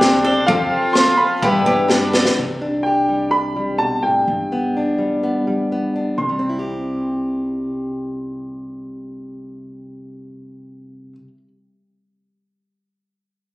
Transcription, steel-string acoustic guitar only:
0, 0, Header, 1, 2, 480
1, 0, Start_track
1, 0, Key_signature, 0, "major"
1, 0, Tempo, 473186
1, 492, Time_signature, 4, 2, 24, 8
1, 4815, Tempo, 478088
1, 13647, End_track
2, 0, Start_track
2, 0, Title_t, "Steel-string acoustic guitar"
2, 0, Program_c, 0, 25
2, 2411, Note_on_c, 0, 48, 61
2, 2654, Note_on_c, 0, 62, 49
2, 2904, Note_on_c, 0, 67, 54
2, 3131, Note_on_c, 0, 55, 53
2, 3373, Note_off_c, 0, 62, 0
2, 3378, Note_on_c, 0, 62, 52
2, 3609, Note_off_c, 0, 55, 0
2, 3613, Note_on_c, 0, 55, 53
2, 3845, Note_on_c, 0, 47, 52
2, 4088, Note_off_c, 0, 47, 0
2, 4097, Note_on_c, 0, 45, 54
2, 4307, Note_off_c, 0, 62, 0
2, 4333, Note_off_c, 0, 48, 0
2, 4335, Note_off_c, 0, 45, 0
2, 4341, Note_on_c, 0, 43, 63
2, 4588, Note_on_c, 0, 59, 47
2, 4836, Note_on_c, 0, 62, 46
2, 5051, Note_off_c, 0, 55, 0
2, 5055, Note_on_c, 0, 55, 52
2, 5292, Note_off_c, 0, 59, 0
2, 5304, Note_on_c, 0, 59, 46
2, 5533, Note_off_c, 0, 55, 0
2, 5544, Note_on_c, 0, 55, 47
2, 5777, Note_off_c, 0, 59, 0
2, 5794, Note_on_c, 0, 59, 46
2, 6019, Note_off_c, 0, 62, 0
2, 6031, Note_on_c, 0, 62, 44
2, 6228, Note_off_c, 0, 55, 0
2, 6233, Note_off_c, 0, 59, 0
2, 6256, Note_off_c, 0, 43, 0
2, 6260, Note_off_c, 0, 67, 0
2, 6261, Note_off_c, 0, 62, 0
2, 6261, Note_on_c, 0, 48, 49
2, 6367, Note_on_c, 0, 55, 45
2, 6465, Note_on_c, 0, 60, 43
2, 6570, Note_on_c, 0, 64, 42
2, 6666, Note_on_c, 0, 67, 43
2, 11263, Note_off_c, 0, 48, 0
2, 11368, Note_off_c, 0, 55, 0
2, 11467, Note_off_c, 0, 60, 0
2, 11571, Note_off_c, 0, 64, 0
2, 11667, Note_off_c, 0, 67, 0
2, 13647, End_track
0, 0, End_of_file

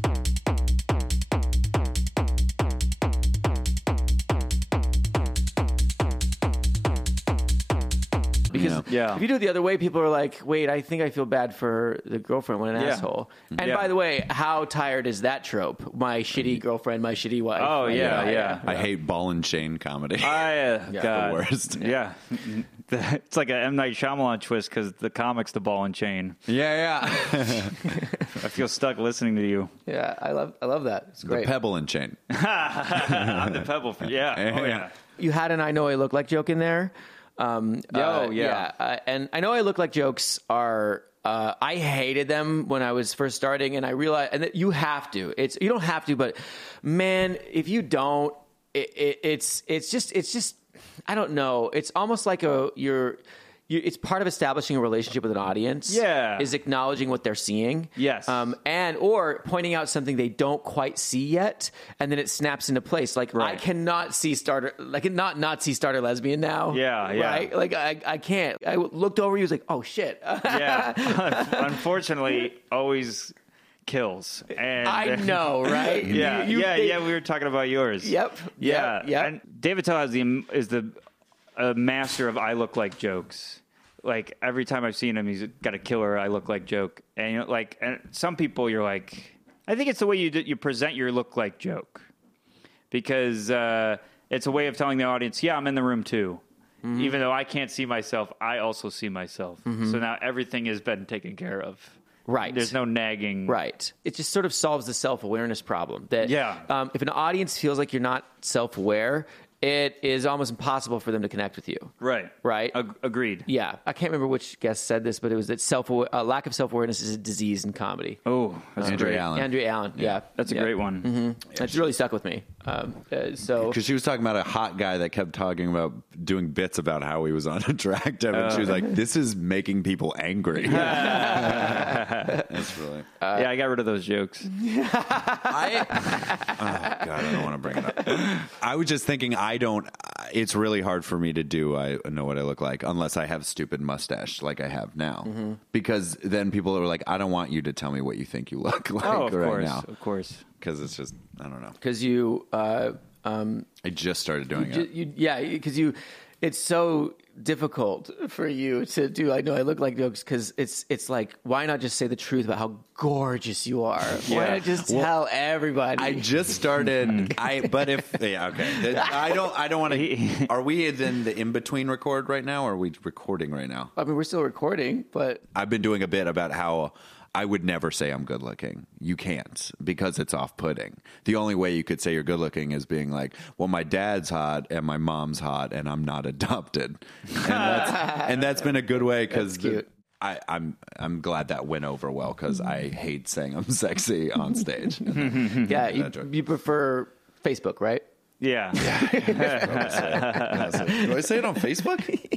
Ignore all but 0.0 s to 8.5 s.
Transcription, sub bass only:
0, 0, Header, 1, 2, 480
1, 0, Start_track
1, 0, Tempo, 425532
1, 45, Time_signature, 4, 2, 24, 8
1, 9586, End_track
2, 0, Start_track
2, 0, Title_t, "Sub bass"
2, 0, Program_c, 0, 38
2, 171, Note_on_c, 0, 35, 78
2, 278, Note_off_c, 0, 35, 0
2, 285, Note_on_c, 0, 35, 97
2, 408, Note_off_c, 0, 35, 0
2, 651, Note_on_c, 0, 35, 79
2, 758, Note_off_c, 0, 35, 0
2, 764, Note_on_c, 0, 35, 105
2, 888, Note_off_c, 0, 35, 0
2, 1130, Note_on_c, 0, 35, 77
2, 1238, Note_off_c, 0, 35, 0
2, 1245, Note_on_c, 0, 35, 101
2, 1368, Note_off_c, 0, 35, 0
2, 1610, Note_on_c, 0, 35, 74
2, 1718, Note_off_c, 0, 35, 0
2, 1725, Note_on_c, 0, 35, 94
2, 1848, Note_off_c, 0, 35, 0
2, 2090, Note_on_c, 0, 35, 75
2, 2197, Note_off_c, 0, 35, 0
2, 2204, Note_on_c, 0, 35, 96
2, 2328, Note_off_c, 0, 35, 0
2, 2570, Note_on_c, 0, 35, 79
2, 2677, Note_off_c, 0, 35, 0
2, 2684, Note_on_c, 0, 35, 103
2, 2808, Note_off_c, 0, 35, 0
2, 3051, Note_on_c, 0, 35, 76
2, 3158, Note_off_c, 0, 35, 0
2, 3165, Note_on_c, 0, 35, 100
2, 3288, Note_off_c, 0, 35, 0
2, 3530, Note_on_c, 0, 35, 74
2, 3637, Note_off_c, 0, 35, 0
2, 3644, Note_on_c, 0, 35, 95
2, 3768, Note_off_c, 0, 35, 0
2, 4010, Note_on_c, 0, 35, 73
2, 4117, Note_off_c, 0, 35, 0
2, 4124, Note_on_c, 0, 35, 99
2, 4248, Note_off_c, 0, 35, 0
2, 4490, Note_on_c, 0, 35, 78
2, 4598, Note_off_c, 0, 35, 0
2, 4605, Note_on_c, 0, 35, 106
2, 4728, Note_off_c, 0, 35, 0
2, 4970, Note_on_c, 0, 35, 78
2, 5078, Note_off_c, 0, 35, 0
2, 5085, Note_on_c, 0, 35, 97
2, 5208, Note_off_c, 0, 35, 0
2, 5451, Note_on_c, 0, 35, 77
2, 5558, Note_off_c, 0, 35, 0
2, 5564, Note_on_c, 0, 35, 97
2, 5688, Note_off_c, 0, 35, 0
2, 5930, Note_on_c, 0, 35, 72
2, 6038, Note_off_c, 0, 35, 0
2, 6045, Note_on_c, 0, 35, 96
2, 6168, Note_off_c, 0, 35, 0
2, 6410, Note_on_c, 0, 35, 81
2, 6518, Note_off_c, 0, 35, 0
2, 6525, Note_on_c, 0, 35, 108
2, 6648, Note_off_c, 0, 35, 0
2, 6891, Note_on_c, 0, 35, 78
2, 6998, Note_off_c, 0, 35, 0
2, 7005, Note_on_c, 0, 35, 99
2, 7128, Note_off_c, 0, 35, 0
2, 7370, Note_on_c, 0, 35, 72
2, 7478, Note_off_c, 0, 35, 0
2, 7484, Note_on_c, 0, 35, 96
2, 7608, Note_off_c, 0, 35, 0
2, 7850, Note_on_c, 0, 35, 77
2, 7958, Note_off_c, 0, 35, 0
2, 7965, Note_on_c, 0, 35, 97
2, 8088, Note_off_c, 0, 35, 0
2, 8330, Note_on_c, 0, 35, 79
2, 8438, Note_off_c, 0, 35, 0
2, 8445, Note_on_c, 0, 35, 102
2, 8568, Note_off_c, 0, 35, 0
2, 8811, Note_on_c, 0, 35, 80
2, 8918, Note_off_c, 0, 35, 0
2, 8925, Note_on_c, 0, 35, 100
2, 9048, Note_off_c, 0, 35, 0
2, 9291, Note_on_c, 0, 35, 76
2, 9399, Note_off_c, 0, 35, 0
2, 9406, Note_on_c, 0, 35, 94
2, 9529, Note_off_c, 0, 35, 0
2, 9586, End_track
0, 0, End_of_file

